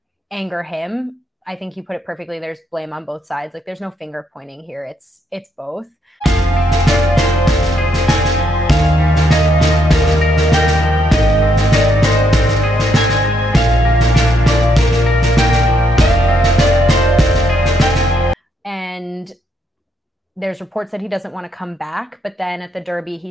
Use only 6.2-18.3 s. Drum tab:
SD |o--oo-o-oo-ooo--|o--oo-o-oo-ooo--|o--oo-o-oo-ooo--|o--oo-o-oo-ooo--|
BD |o-------o-------|o-------o-------|o-------o-------|o-------o-------|

SD |o--oo-o-oo-ooo--|
BD |o-------o-------|